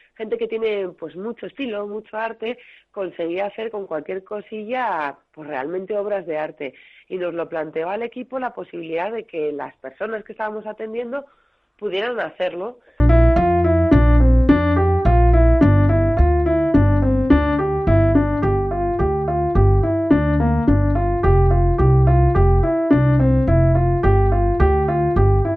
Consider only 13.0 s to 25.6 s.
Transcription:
Already playing: A#1
13.09 E4
13.36 F2 F4
13.64 E4
13.91 A#1 D4
14.20 C4
14.49 F2 D4
14.76 G4
15.05 A#1 F4
15.33 E4
15.61 G1 D4
15.89 E4
16.17 D2 F4
16.46 E4
16.74 G1 D4
17.02 C4
17.30 D2 D4
17.59 G4
17.87 G1 E4
18.15 D4
18.42 G1 G4
18.71 F4
18.99 D2 G4
19.28 F4
19.55 G1 G4
19.83 E4
20.10 D2 D4
20.40 A#3
20.67 G1 D4
20.95 F4
21.23 F1 G4
21.50 F4
21.78 C2 G4
22.07 F4
22.34 F1 G4
22.63 E4
22.90 C2 D4
23.19 C4
23.47 F1 E4
23.75 F4
24.03 G1 G4
24.32 F4
24.60 D2 G4
24.88 F4
25.16 G1 G4
25.45 E4

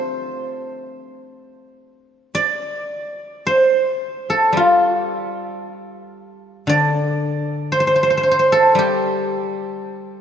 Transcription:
Already playing: A3 C4 D4 F4 G4 A4 C5
2.35 D5
3.47 C5
4.30 A4
4.53 G3
4.57 F4
4.86 F#4
5.04 G4
6.67 D3 D5
7.72 C5
7.80 C5
7.87 C5
7.96 C5
8.03 C5
8.10 C5
8.17 C5
8.23 C5
8.31 C5
8.39 C5
8.52 A4
8.75 G3 G4

